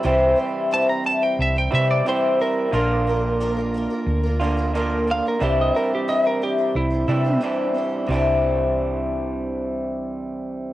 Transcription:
X:1
M:4/4
L:1/16
Q:1/4=89
K:Cmix
V:1 name="Electric slide guitar"
z4 a b a g e g e d c2 B2- | B8- B2 z4 f B | G _e B G e B G2 =E4 z4 | z16 |]
V:2 name="Twelve-string acoustic guitar"
[C,E,G,CEc]2 [G,CEc]2 [C,E,G,CEc] [G,CEc] [G,CEc] [G,CEc]2 [G,CEc] [G,CEc] [G,CEc] [C,E,G,CEc]2 [G,CEc]2 | [B,,F,B,DFB]2 [B,DFB]2 [B,,F,B,DFB] [B,DFB] [B,DFB] [B,DFB]2 [B,DFB] [B,DFB] [B,DFB] [B,,F,B,DFB]2 [B,DFB] [B,DFB] | [C,E,G,DEc]2 [G,DEc]2 [C,E,G,DEc] [G,DEc] [G,DEc] [G,DEc]2 [G,DEc] [G,DEc] [G,DEc] [C,E,G,DEc]2 [G,DEc]2 | [C,E,G,DEc]16 |]
V:3 name="Clean electric guitar" clef=bass
[C,E,G,CE]8- [C,E,G,CE]2 [C,E,G,CE]2 [C,E,G,CE]4 | [B,,D,B,DF]8- [B,,D,B,DF]2 [B,,D,B,DF]2 [B,,D,B,DF]4 | [C,E,G,DE]8- [C,E,G,DE]2 [C,E,G,DE]2 [C,E,G,DE]4 | [C,E,G,DE]16 |]
V:4 name="Fingered electric bass" clef=bass
C,,2 z6 C,,2 C,2 z4 | B,,,8 D,,8 | C,,2 z6 C,,2 C,2 z4 | C,,16 |]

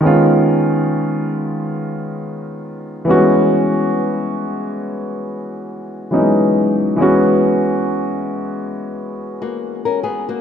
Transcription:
X:1
M:4/4
L:1/16
Q:"Swing 16ths" 1/4=69
K:C#dor
V:1 name="Nylon-string guitar"
z16 | z16 | z8 z3 [A,F]2 [CA] [B,G] [A,F] |]
V:2 name="Grand piano"
[D,G,B,C^E]12- [D,G,B,CE]2 [=E,=G,^G,B,CF]2- | [E,=G,^G,B,CF]12 [E,F,G,B,CD]4 | [E,G,B,CF]16 |]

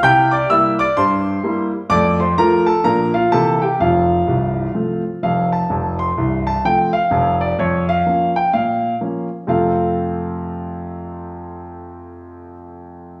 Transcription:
X:1
M:4/4
L:1/8
Q:"Swing" 1/4=127
K:F
V:1 name="Grand piano"
[gg'] [dd'] [ee'] [dd'] [cc']3 z | [dd'] [cc'] [Bb] [Aa] [Bb] [Ff] [Aa] [Gg] | [Ff]6 f a- | a c'2 a g f2 d |
_d f2 g f2 z2 | [F,,C,A,CFAf]8- | [F,,C,A,CFAf]8 |]
V:2 name="Grand piano" clef=bass
[C,E]2 [G,B,E]2 G,,2 [G,B,E]2 | [F,,A,]2 [F,A,F]2 [B,,F,B,D]2 [C,E,B,CE]2 | [F,,,F,,]2 [C,,,C,,]2 [F,A,C]2 [F,,,F,,]2 | [F,,,F,,]2 [C,,,C,,]2 [F,A,C]2 [F,,,F,,]2 |
F,,2 [F,B,_D]2 B,,2 [F,B,D]2 | z8 | z8 |]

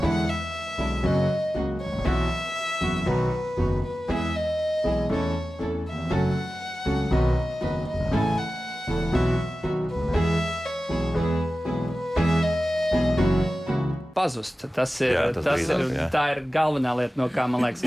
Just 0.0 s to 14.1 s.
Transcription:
X:1
M:4/4
L:1/16
Q:1/4=119
K:E
V:1 name="Violin"
f2 e6 d4 z2 c2 | e8 B6 B2 | e2 d6 c4 z2 e2 | f8 d6 d2 |
g2 f6 e4 z2 B2 | e4 c4 B6 B2 | e2 d6 c4 z4 |]
V:2 name="String section"
[G,=DE]2 z4 [G,DE]2 [^A,CF]2 z2 [A,CF]2 z2 | [B,EF]2 z4 [B,EF]2 [B,DF]2 z2 [B,DF]2 z2 | [B,EG]2 z4 [B,EG]2 [CEA]2 z2 [CEA]2 z2 | [CFA]2 z4 [CFA]2 [DFB]2 z2 [DFB]2 z2 |
[CEA]2 z4 [CEA]2 [B,EF]2 z2 [B,DF]2 z2 | [B,EG]2 z4 [B,EG]2 [B,EG]2 z2 [B,EG]2 z2 | [B,EG]2 z4 [B,EG]2 [^A,EF]2 z2 [A,EF]2 z2 |]
V:3 name="Grand piano" clef=bass
[E,,=D,E,G,B,E]2 z4 [B,,,B,,D,G,B,E]2 [F,,C,F,^A,F]2 z2 [C,,C,F,A,F]2 z/2 G,,,/2 =A,,,/2 ^A,,,/2 | [B,,,B,,E,F,B,F]2 z4 [F,,,F,,E,F,B,F]2 [B,,,B,,D,F,B,F]2 z2 [F,,,F,,D,F,B,F]2 z2 | [E,,E,G,B,G]2 z4 [B,,,B,,E,G,B,G]2 [E,,E,A,CA]2 z2 [E,,E,A,CA]2 z/2 D,,/2 E,,/2 =F,,/2 | [F,,F,A,CA]2 z4 [C,,C,F,A,CA]2 [B,,,B,,D,F,B,F]2 z2 [F,,,F,,D,F,B,F]2 z/2 F,,,/2 =G,,,/2 ^G,,,/2 |
[A,,,A,,C,E,A,E]2 z4 [E,,,E,,C,E,A,E]2 [B,,,B,,E,F,B,F]2 z2 [B,,,B,,D,F,B,F]2 z/2 C,,/2 =D,,/2 ^D,,/2 | [E,,E,G,B,G]2 z4 [B,,,B,,E,G,B,G]2 [E,,E,G,B,G]2 z2 [B,,,B,,E,G,B,G]2 z2 | [E,,E,G,B,G]2 z4 [B,,,B,,E,G,B,G]2 [F,,E,F,^A,CF]2 z2 [C,,C,E,A,CF]2 z2 |]
V:4 name="Upright bass" clef=bass
E,,3/2 z4 z/2 B,,,3/2 z/2 F,,,3/2 z2 z/2 C,,3/2 z G,,,/2 A,,,/2 ^A,,,/2 | B,,,3/2 z4 z/2 F,,,3/2 z/2 B,,,3/2 z2 z/2 F,,,3/2 z2 z/2 | E,,3/2 z4 z/2 B,,,3/2 z/2 E,,3/2 z2 z/2 E,,3/2 z2 z/2 | F,,,3/2 z4 z/2 C,,3/2 z/2 B,,,3/2 z2 z/2 F,,,3/2 z F,,,/2 =G,,,/2 ^G,,,/2 |
A,,,3/2 z4 z/2 E,,,3/2 z/2 B,,,3/2 z2 z/2 B,,,3/2 z C,,/2 =D,,/2 ^D,,/2 | E,,3/2 z4 z/2 B,,,3/2 z/2 E,,3/2 z6 z/2 | E,,3/2 z4 z/2 B,,,3/2 z/2 F,,,3/2 z2 z/2 C,,3/2 z2 z/2 |]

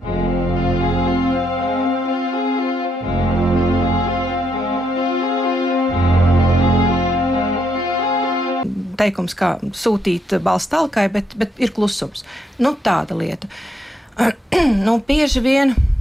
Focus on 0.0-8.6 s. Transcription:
X:1
M:3/4
L:1/16
Q:1/4=63
K:Fm
V:1 name="Violin section"
f12 | f12- | f12 |]
V:2 name="Violin section"
A, C F A F C A, C F A F C | A, C F A F C A, C F A F C | A, C F A F C A, C F A F C |]
V:3 name="Viola section"
C12 | C12- | C12 |]
V:4 name="Cello section" clef=bass
F,,4 z8 | F,,4 z8 | F,,4 z8 |]
V:5 name="Double bass section" clef=bass
F,,,4 z8 | F,,,4 z8 | F,,,4 z8 |]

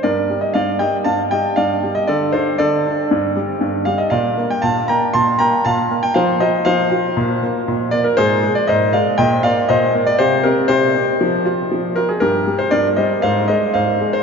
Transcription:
X:1
M:4/4
L:1/16
Q:1/4=118
K:Gm
V:1 name="Grand piano"
[Bd]3 e [df]2 [eg]2 [fa]2 [eg]2 [df]3 e | [Ad]2 [Ac]2 [Ad]8- [Ad]2 f e | [df]3 g [fa]2 [gb]2 [ac']2 [gb]2 [fa]3 g | [cf]2 [ce]2 [cf]8- [cf]2 d B |
[K:Ablyd] [Ac]3 d [ce]2 [df]2 [eg]2 [df]2 [ce]3 d | [Gc]2 [GB]2 [Gc]8- [Gc]2 B A | [GB]3 c [Bd]2 [ce]2 [cf]2 [ce]2 [cf]3 c |]
V:2 name="Grand piano" clef=bass
G,,2 G,2 G,,2 G,2 G,,2 G,2 G,,2 G,2 | D,2 D2 D,2 D2 G,,2 G,2 G,,2 G,2 | B,,2 B,2 B,,2 B,2 B,,2 B,2 B,,2 B,2 | F,2 F2 F,2 F2 B,,2 B,2 B,,2 B,2 |
[K:Ablyd] A,,2 A,2 A,,2 A,2 B,,2 B,2 B,,2 B,2 | C,2 C2 C,2 C2 F,2 F2 F,2 F2 | G,,2 G,2 G,,2 G,2 A,,2 A,2 A,,2 A,2 |]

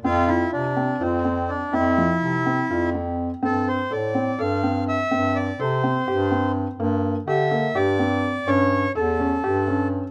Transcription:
X:1
M:7/8
L:1/8
Q:1/4=125
K:Gdor
V:1 name="Accordion"
F E D2 C2 D | E4- E z2 | A c d2 f2 e- | e d c4 z |
z2 e2 d3 | ^c2 A4 z |]
V:2 name="Felt piano"
C F2 C F C2 | C F,2 C F C2 | C2 A C A C2 | C2 A C G C2 |
B,2 G B, G C2 | ^C2 A C G C2 |]
V:3 name="Bass clarinet" clef=bass
F,,2 C,2 F,,3 | F,,2 C,2 F,,3 | G,,2 A,,2 G,,3 | G,,2 C,2 G,,3 |
G,,2 D,2 G,,3 | G,,2 E,,2 G,,3 |]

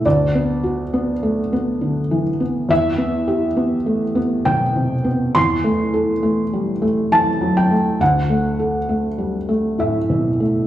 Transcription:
X:1
M:3/4
L:1/8
Q:1/4=68
K:Em
V:1 name="Felt piano"
d4- d z | e4 g2 | c'4 a g | f4 e2 |]
V:2 name="Felt piano"
(3D,, B, F (3B, A, B, (3D, E, B, | (3E,, B, G (3B, A, B, (3B,, C, B, | (3E,, A, A (3A, G, A, (3E, F, A, | (3D,, A, A (3A, G, A, (3A,, B,, A, |]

